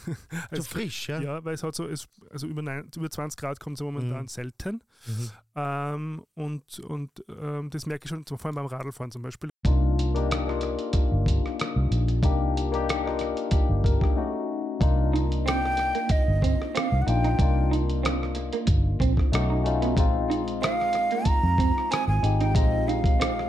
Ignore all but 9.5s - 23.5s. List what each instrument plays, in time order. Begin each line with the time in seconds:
9.65 fingered electric bass C2, tine electric piano A#3 D4 D#4 F4, kick, closed hi-hat
9.99 closed hi-hat
10.14 tine electric piano A#3 D4 D#4 G4, closed hi-hat
10.31 cross-stick, closed hi-hat
10.46 tine electric piano A#3 D4 D#4 F4, cross-stick
10.61 cross-stick, closed hi-hat
10.79 closed hi-hat
10.93 muted fingered electric bass stroke, kick, closed hi-hat
11.12 fingered electric bass G1
11.26 kick, closed hi-hat
11.46 cross-stick
11.60 cross-stick, closed hi-hat
11.76 fingered electric bass C2
11.91 fingered electric bass A#1, closed hi-hat
12.08 closed hi-hat
12.22 fingered electric bass C2, tine electric piano A#3 D4 D#4 G4, kick, closed hi-hat
12.57 closed hi-hat
12.72 tine electric piano A#3 D4 D#4 G4, closed hi-hat
12.89 cross-stick, closed hi-hat
13.04 tine electric piano A#3 D4 D#4 F4, cross-stick
13.19 cross-stick, closed hi-hat
13.37 closed hi-hat
13.51 tine electric piano G4, muted fingered electric bass stroke, kick, closed hi-hat
13.69 fingered electric bass G1
13.84 tine electric piano A#4, kick, closed hi-hat
14.01 tine electric piano G4, kick, cross-stick
14.15 tine electric piano A3 C#4 D#4 F#4
14.80 fingered electric bass C2, tine electric piano A#3 D4 D#4 F4, kick, closed hi-hat
15.13 clean electric guitar D#4, closed hi-hat
15.32 closed hi-hat
15.46 clean electric guitar C4, flute G5, cross-stick, closed hi-hat
15.66 cross-stick
15.77 muted clean electric guitar stroke, cross-stick, closed hi-hat
15.95 clean electric guitar A#3, closed hi-hat
16.09 flute D#5, muted fingered electric bass stroke, kick, closed hi-hat
16.28 fingered electric bass G1
16.42 clean electric guitar C4, kick, closed hi-hat
16.62 cross-stick
16.75 clean electric guitar C4, flute F5, cross-stick, closed hi-hat
16.92 fingered electric bass C2
17.02 flute F#5
17.07 fingered electric bass A#1, tine electric piano A#3 D4 D#4 F4, flute G5, muted clean electric guitar stroke, closed hi-hat
17.24 clean electric guitar D#4, closed hi-hat
17.39 fingered electric bass C2, tine electric piano A#3 D4 D#4 F4, kick, closed hi-hat
17.71 clean electric guitar D#4, closed hi-hat
17.90 closed hi-hat
18.03 clean electric guitar C4, cross-stick, closed hi-hat
18.23 cross-stick
18.35 muted clean electric guitar stroke, closed hi-hat
18.53 clean electric guitar A#3, closed hi-hat
18.67 fingered electric bass G1, kick, closed hi-hat
19.00 fingered electric bass A#1, clean electric guitar C4, kick, closed hi-hat
19.17 kick, cross-stick
19.32 fingered electric bass B1, tine electric piano A3 C#4 D#4 F#4, cross-stick, closed hi-hat
19.50 clean electric guitar D#4
19.64 tine electric piano A3 C#4 D#4 F4, muted clean electric guitar stroke, closed hi-hat
19.82 clean electric guitar B3, closed hi-hat
19.96 fingered electric bass A#1, tine electric piano G#3 C4 D#4 F4, kick, closed hi-hat
20.30 clean electric guitar D#4, closed hi-hat
20.48 closed hi-hat
20.62 clean electric guitar C4, flute F5, cross-stick, closed hi-hat
20.81 cross-stick
20.93 muted clean electric guitar stroke, cross-stick, closed hi-hat
21.11 clean electric guitar A#3, closed hi-hat
21.25 flute A#5, muted fingered electric bass stroke, kick, closed hi-hat
21.43 fingered electric bass F2
21.58 clean electric guitar C4, kick, closed hi-hat
21.78 cross-stick
21.91 clean electric guitar C4, flute G#5, cross-stick, closed hi-hat
22.08 fingered electric bass G#1, flute G#5
22.22 fingered electric bass G#1, tine electric piano G#3 C4 D#4 G4, muted clean electric guitar stroke, closed hi-hat
22.41 clean electric guitar D#4, flute G5, closed hi-hat
22.54 fingered electric bass A#1, tine electric piano G#3 C4 D#4 F4, flute D#5, kick, closed hi-hat
22.88 clean electric guitar D#4, flute F5, closed hi-hat
23.04 kick, closed hi-hat
23.20 clean electric guitar C4, cross-stick, closed hi-hat
23.39 cross-stick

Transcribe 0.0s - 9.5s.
Zu Also, frisch, ja? Ja, weil es hat so, es, also über, neun, über 20 Grad kommt es momentan Mhm. selten. Mhm. Ähm, und und ähm, das merke ich schon, vor allem beim Radlfahren zum Beispiel.